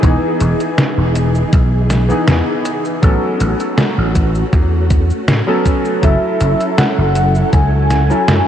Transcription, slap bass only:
0.03 E1
0.41 E1
0.98 E1
1.53 B1
2.11 muted slap bass stroke
2.28 E2
3.03 A1
3.41 A1
3.98 A1
4.53 E2
5.11 muted slap bass stroke
5.28 A2
6.03 F#1
6.41 F#1
6.98 F#1
7.53 C#2
8.11 muted slap bass stroke
8.28 F#2

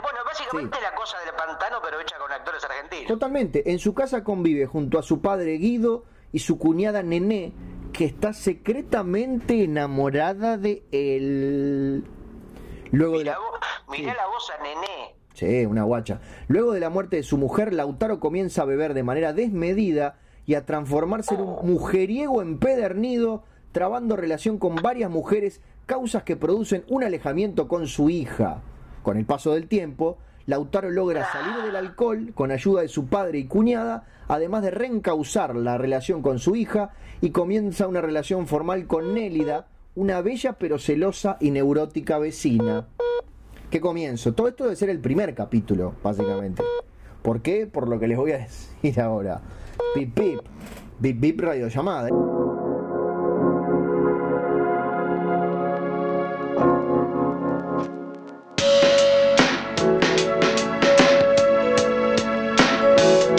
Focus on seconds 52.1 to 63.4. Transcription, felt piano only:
Already playing: F2 C#3 B3 F4
53.36 F2 C#3 B3
53.40 F4
56.57 F2 C#3 B3
56.61 F4
59.77 E3 A3 F#4
62.96 E3 A3
63.01 F#4

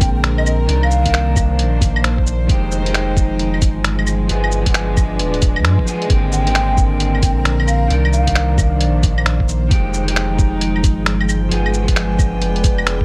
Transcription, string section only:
Already playing: D3 G#3 C4 A#4
0.68 D#3
0.91 A#3
1.18 D4
1.52 C5
2.49 F3
2.61 G#3 D#4
4.48 D4
4.66 B4
6.09 D3
6.67 C4
6.72 A#4
7.90 D#3
8.13 A#3 D4
8.19 C5
9.71 F3
9.96 G#3
10.19 D#4
10.26 G5
11.92 D4
12.34 B4

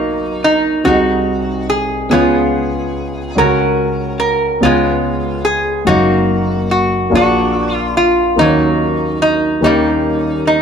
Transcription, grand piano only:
Already playing: B1 B2 A#3 D#4 F#4 A#4 D#5
0.84 C2 C3 C4 D#4 F#4 G#4 D#5
2.10 C#2 C#3 B3 C#4 F4 G#4 C#5
3.35 C#2 C#3 C#4 F#4 G#4
3.45 A#4
4.61 C#2 C#3 B3 C#4 F4 G#4 C#5
5.85 F#1 F#2 G#3 C#4 D#4 F#4 C#5
5.91 A#3
7.10 A#1 A#2 A#3 D4 G#4 C#5 F5
7.20 D5
8.36 D#2 D#3 A#3 C#4 D#4 F#4 C5
8.46 C#5
9.61 D#2 D#3 A#3 C#4 D#4 G4 C#5

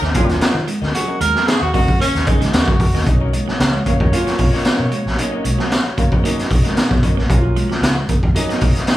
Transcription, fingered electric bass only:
0.02 D#2
0.28 D#2
0.54 D#3
0.82 D2
1.21 D#2
1.61 D#2
1.88 C#2
2.15 D#2
2.27 A#1
2.41 C#2
2.53 D#2
2.67 C#2
2.93 D#2
3.07 B1
3.60 C#2
4.00 D#2
4.27 muted fingered electric bass stroke
4.39 B1
4.79 B2
5.06 A#1
5.45 B1
5.98 muted fingered electric bass stroke
6.12 C#2
6.37 muted fingered electric bass stroke
6.51 B1
6.91 B2
7.17 A#1
7.30 B1
7.81 C#2
8.23 D#2
8.49 muted fingered electric bass stroke
8.62 B1

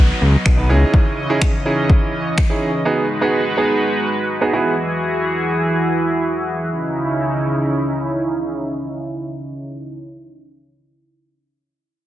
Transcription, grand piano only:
Already playing: B3 D#4 F#4 B4
0.57 B3 D#4 F#4 B4
0.69 C#4 D#4 E4 G#4
1.29 C#4 D#4 E4 G#4
1.65 C#4 D#4 E4 G#4
2.49 C#4 D#4 E4 G#4
2.85 B3 D#4 F#4 G#4
3.21 B3 D#4 F#4 G#4
3.57 B3 D#4 F#4 G#4
4.41 B3 D#4 F#4 G#4
4.53 B3 E4 F#4 G#4

